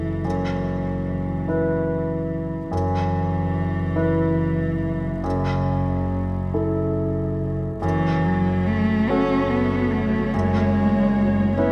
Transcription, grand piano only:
0.00 0.21 F#2 soft
0.00 0.21 E4 soft
0.00 0.21 A4 soft
0.25 2.68 F#2 soft
1.48 2.68 E4 soft
1.48 2.68 B4 soft
2.71 5.21 F#2 soft
3.96 5.20 E4 soft
3.96 5.20 B4 soft
5.24 7.78 F#2 soft
6.54 7.79 E4 soft
6.54 7.79 A4 soft
7.82 9.04 F#2 soft
9.10 10.30 C#4 soft
9.10 10.30 F#4 soft
9.10 10.31 A4 soft
10.34 11.54 F#2 soft
11.58 11.72 C#4 soft
11.58 11.72 E4 soft
11.58 11.72 B4 soft

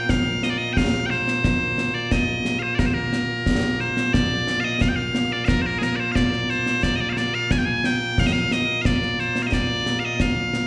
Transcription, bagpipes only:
0.00 10.66 A#2 medium
0.00 10.66 A#3 medium
0.10 0.43 F5 loud
0.43 0.50 D#5 medium
0.50 0.58 D5 medium
0.58 0.73 D#5 medium
0.73 0.77 G5 medium
0.77 1.06 F5 medium
1.06 1.10 G5 loud
1.10 1.94 C5 loud
1.94 2.12 D5 medium
2.12 2.59 D#5 medium
2.59 2.75 C5 medium
2.59 2.63 F5 medium
2.75 2.86 A#4 medium
2.75 2.79 D5 medium
2.86 2.94 C5 medium
2.94 3.80 A#4 medium
3.80 4.13 C5 medium
4.13 4.60 D5 loud
4.60 4.64 F5 medium
4.64 4.81 D#5 medium
4.81 4.88 F5 medium
4.88 4.96 G5 medium
4.96 5.32 F5 medium
5.32 5.45 D5 medium
5.45 5.61 A#4 medium
5.45 5.48 F5 medium
5.61 5.66 C5 medium
5.66 5.78 A#4 medium
5.78 5.83 G#4 medium
5.83 5.96 A#4 medium
5.96 6.12 C5 medium
5.96 6.00 D5 medium
6.12 6.50 D5 medium
6.12 6.15 F5 medium
6.50 6.83 C5 loud
6.83 6.96 D5 loud
6.96 7.00 D#5 medium
7.00 7.09 D5 medium
7.09 7.18 C5 medium
7.09 7.13 F5 medium
7.18 7.34 D5 loud
7.34 7.51 F5 medium
7.51 7.58 G#5 loud
7.58 7.66 G5 medium
7.66 7.86 G#5 loud
7.86 8.19 G5 loud
8.19 8.26 F5 loud
8.26 8.32 D#5 medium
8.32 8.52 F5 loud
8.52 8.82 D#5 loud
8.81 8.86 F5 medium
8.86 9.20 D5 medium
9.20 9.42 C5 medium
9.42 9.47 F5 medium
9.47 9.54 D#5 medium
9.54 9.99 D5 loud
9.99 10.05 F5 medium
10.05 10.21 D#5 medium
10.21 10.66 F5 medium

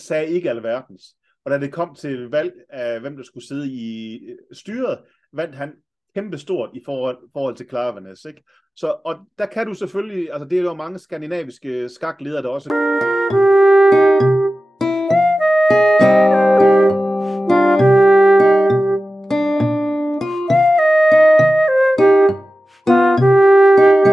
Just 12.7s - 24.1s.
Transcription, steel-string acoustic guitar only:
12.70 12.94 A#2 medium
12.70 13.00 D4 medium
12.70 13.30 G4 medium
13.01 13.26 F4 medium
13.30 13.84 A#2 medium
13.92 14.17 D#4 medium
14.20 14.74 C3 medium
14.81 15.06 E4 medium
15.10 15.64 F3 medium
15.70 15.96 G#4 medium
15.99 16.53 G2 medium
15.99 19.50 G3 medium
15.99 16.86 C4 medium
15.99 16.59 D#4 medium
15.99 18.70 G4 medium
16.60 16.86 D#4 medium
16.90 17.43 G2 medium
17.49 17.79 D4 medium
17.79 18.33 C3 medium
18.40 18.65 D#4 medium
18.70 19.23 B2 medium
19.30 20.19 D4 medium
19.60 20.13 A#2 medium
20.21 20.46 F4 medium
20.50 21.03 D#3 medium
21.11 21.36 D#4 medium
21.39 21.92 D#3 medium
21.98 22.24 D#4 medium
22.29 22.82 G2 medium
22.87 23.13 B3 medium
23.17 23.71 C3 medium
23.77 24.05 D#4 medium
24.05 24.13 G3 medium
24.05 24.13 D#4 medium

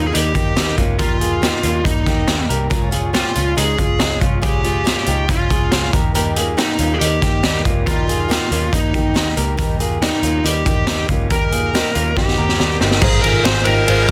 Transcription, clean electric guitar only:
0.00 0.13 C#4 soft
0.00 0.14 F4 medium
0.13 0.35 A#3 medium
0.13 0.34 D#4 medium
0.35 0.55 D#4 medium
0.35 0.56 G4 medium
0.57 0.79 A#3 medium
0.57 0.78 D#4 medium
0.78 1.00 C#4 medium
0.78 1.00 F4 medium
0.99 1.21 G4 medium
0.99 1.20 A#4 medium
1.21 1.41 F4 medium
1.21 1.42 G#4 medium
1.42 1.64 D#4 soft
1.42 1.63 G4 medium
1.63 1.84 C#4 medium
1.63 1.85 F4 medium
1.84 2.07 A#3 medium
1.84 2.06 D#4 medium
2.06 2.47 D#4 medium
2.06 2.47 G4 medium
2.49 2.71 G4 medium
2.49 2.69 A#4 medium
2.70 2.91 F4 medium
2.70 2.92 A#4 medium
2.92 3.14 F4 soft
2.92 3.14 G#4 medium
3.14 3.35 C#4 medium
3.14 3.35 G4 medium
3.36 3.56 C#4 soft
3.36 3.57 F4 medium
3.57 3.79 G#3 medium
3.57 3.79 D#4 medium
3.79 3.99 C#4 medium
3.79 4.00 F4 medium
3.99 4.22 G#3 medium
3.99 4.21 D#4 medium
4.21 4.42 C#4 medium
4.21 4.42 F4 medium
4.42 4.64 F4 medium
4.42 4.63 G#4 medium
4.64 4.85 F4 medium
4.64 4.86 G#4 medium
4.86 5.08 C#4 medium
4.86 5.07 F4 medium
5.08 5.29 D#4 medium
5.08 5.29 G4 medium
5.29 5.51 C#4 medium
5.29 5.51 F4 medium
5.51 5.92 F4 medium
5.51 5.91 G#4 medium
5.94 6.15 G4 medium
5.94 6.14 A#4 medium
6.15 6.37 G4 medium
6.15 6.36 A#4 medium
6.36 6.57 F4 soft
6.36 6.58 G#4 medium
6.57 6.80 D#4 medium
6.57 6.79 G4 medium
6.79 7.00 C#4 soft
6.79 7.01 F4 medium
7.00 7.23 A#3 medium
7.00 7.22 D#4 medium
7.23 7.43 D#4 soft
7.23 7.44 G4 medium
7.44 7.66 A#3 medium
7.44 7.65 D#4 medium
7.65 7.87 C#4 medium
7.65 7.87 F4 medium
7.88 8.09 G4 medium
7.88 8.09 A#4 medium
8.09 8.30 F4 medium
8.09 8.30 G#4 medium
8.31 8.52 D#4 medium
8.31 8.51 G4 medium
8.52 8.73 C#4 medium
8.52 8.73 F4 medium
8.73 8.95 A#3 medium
8.73 8.94 D#4 medium
8.94 9.35 D#4 medium
8.94 9.34 G4 medium
9.37 9.58 G4 medium
9.37 9.57 A#4 medium
9.58 9.80 G4 medium
9.58 9.80 A#4 medium
9.80 10.01 F4 soft
9.80 10.02 G#4 medium
10.02 10.24 D#4 medium
10.02 10.23 G4 medium
10.23 10.44 C#4 soft
10.23 10.45 F4 medium
10.44 10.66 A#3 medium
10.44 10.66 D#4 medium
10.66 10.87 D#4 medium
10.66 10.88 G4 medium
10.88 11.09 A#3 medium
10.88 11.09 D#4 medium
11.09 11.31 C#4 medium
11.09 11.31 F4 medium
11.30 11.52 G4 medium
11.30 11.52 A#4 medium
11.52 11.74 F4 medium
11.52 11.73 G#4 medium
11.74 11.95 D#4 soft
11.74 11.94 G4 medium
11.95 12.17 C#4 medium
11.95 12.16 F4 medium
12.17 12.38 D#4 medium
12.17 12.37 G4 medium
12.38 12.79 G4 medium
12.38 12.78 A#4 medium
12.81 13.03 D#4 medium
12.81 13.02 G4 medium
13.02 13.23 F4 medium
13.02 13.23 A#4 loud
13.23 13.45 F4 medium
13.23 13.45 G#4 medium
13.45 13.66 G#4 medium
13.45 13.66 C5 medium
13.67 13.88 D#4 medium
13.67 13.87 G4 medium
13.87 14.09 F4 medium
13.87 14.09 G#4 medium

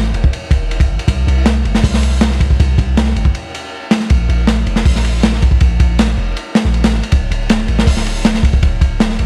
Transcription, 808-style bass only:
0.00 0.12 A1 loud
0.14 0.31 E1 medium
0.51 0.91 E1 loud
0.89 0.98 A1 loud
1.08 1.25 C2 loud
1.27 1.63 C2 loud
1.65 1.82 G1 medium
1.84 2.58 C2 loud
2.60 2.77 C2 loud
2.78 3.14 C2 loud
3.16 3.33 G1 medium
4.11 4.27 A#1 loud
4.29 4.65 A#1 loud
4.67 4.84 F1 medium
4.86 5.60 A#1 loud
5.61 5.78 A#1 loud
5.80 6.16 A#1 loud
6.18 6.35 F1 medium
6.65 6.95 A#1 medium
6.93 7.02 G#1 loud
7.12 7.29 D1 loud
7.31 7.67 D1 loud
7.68 7.86 A1 medium
7.87 8.61 D1 loud
8.63 8.80 D1 loud
8.81 9.18 D1 loud
9.19 9.26 A1 medium

